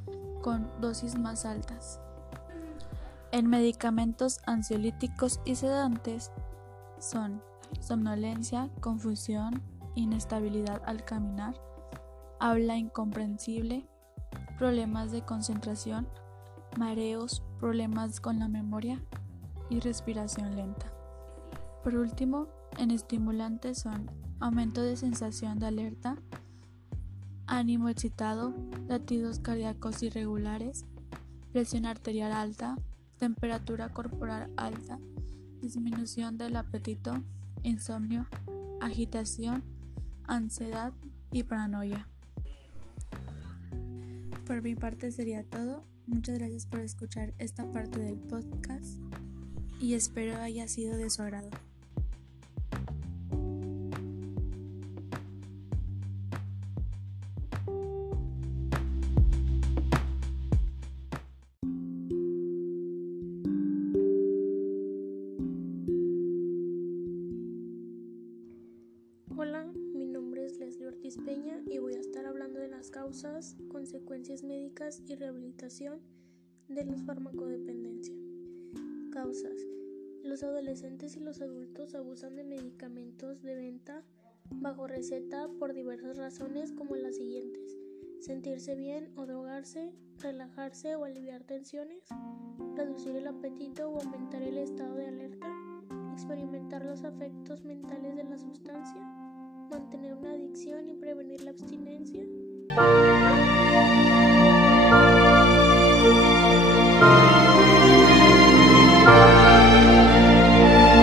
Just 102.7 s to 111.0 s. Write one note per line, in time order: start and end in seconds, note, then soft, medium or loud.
102.70 102.82 D3 soft
102.70 103.83 D4 soft
102.70 105.92 A#4 soft
102.77 106.97 A#1 medium
102.77 106.98 A#1 medium
102.77 104.90 A#2 soft
102.77 106.98 A#2 medium
102.77 108.91 F3 medium
102.77 103.19 A#3 medium
102.77 103.03 D4 medium
102.77 106.98 D4 medium
102.77 103.21 F4 medium
102.77 103.28 A#4 medium
102.77 103.20 D5 medium
102.77 103.03 D5 soft
102.77 104.92 A#5 medium
102.77 103.28 F6 medium
103.04 103.32 F4 soft
103.04 103.32 F5 soft
103.31 105.44 A#3 soft
103.31 103.59 D4 medium
103.31 103.85 D5 medium
103.31 103.59 D5 soft
103.59 103.85 F4 medium
103.59 103.86 F5 medium
103.84 105.96 D4 medium
103.84 104.11 D4 medium
103.84 104.11 D5 medium
103.84 105.94 D5 medium
104.11 104.39 F4 soft
104.11 104.39 F5 soft
104.38 106.49 F3 soft
104.38 104.65 D4 soft
104.38 104.66 D5 soft
104.67 104.93 F4 medium
104.67 104.93 F5 medium
104.91 107.05 A#2 medium
104.91 105.33 A#3 medium
104.91 105.17 D4 medium
104.91 105.33 F4 medium
104.91 105.33 D5 medium
104.91 105.17 D5 medium
104.91 107.01 D6 loud
104.91 105.41 F6 medium
105.18 105.45 F4 medium
105.18 105.45 F5 medium
105.45 107.06 A#3 medium
105.45 105.72 D4 medium
105.45 105.72 D5 medium
105.71 105.98 F4 medium
105.71 105.98 F5 medium
105.98 107.06 D4 medium
105.98 106.22 D4 medium
105.98 107.02 A#4 medium
105.98 106.22 D5 medium
106.24 106.50 F4 medium
106.24 106.50 F5 medium
106.49 108.55 F3 medium
106.49 106.76 D4 medium
106.49 106.76 D5 medium
106.75 107.01 F4 medium
106.75 107.01 F5 medium
107.01 109.03 C2 medium
107.01 109.09 C2 medium
107.01 109.11 C3 medium
107.01 109.03 C3 medium
107.01 107.41 A3 medium
107.01 107.26 D#4 medium
107.01 108.91 D#4 medium
107.01 107.42 F4 medium
107.01 107.54 A4 medium
107.01 107.42 D#5 medium
107.01 107.26 D#5 medium
107.01 109.02 C6 loud
107.01 107.50 F6 medium
107.27 107.53 F4 medium
107.27 107.53 F5 medium
107.53 109.11 C4 medium
107.53 107.79 D#4 medium
107.53 108.04 G4 medium
107.53 107.79 D#5 medium
107.78 108.04 F4 medium
107.78 108.04 F5 medium
108.04 108.28 D#4 medium
108.04 109.11 D#4 medium
108.04 108.56 F4 medium
108.04 108.28 D#5 medium
108.30 108.56 F4 medium
108.30 108.56 F5 medium
108.56 110.59 F3 medium
108.56 108.81 D#4 medium
108.56 110.11 A4 loud
108.56 108.81 D#5 medium
108.83 109.08 F4 medium
108.83 109.08 F5 medium
109.05 111.02 A#1 medium
109.05 111.02 A#1 loud
109.05 111.02 A#2 medium
109.05 111.02 F3 medium
109.05 109.47 A#3 loud
109.05 111.02 D4 medium
109.05 109.32 D4 medium
109.05 109.46 F4 medium
109.05 109.47 D5 medium
109.05 109.32 D5 medium
109.05 110.10 G5 loud
109.05 109.54 F6 medium
109.32 109.58 F4 medium
109.32 109.58 F5 medium
109.58 111.02 A#3 medium
109.58 109.84 D4 medium
109.58 109.85 D5 medium
109.85 110.10 F4 medium
109.85 110.10 F5 medium
110.09 111.02 D4 medium
110.09 110.34 D4 medium
110.09 111.02 A#4 medium
110.09 110.34 D5 medium
110.09 110.61 F5 loud
110.36 110.61 F4 medium
110.36 110.61 F5 medium
110.61 111.02 F3 medium
110.61 110.87 D4 medium
110.61 110.87 D5 medium
110.61 111.02 A5 loud
110.86 111.02 F4 medium
110.86 111.02 F5 medium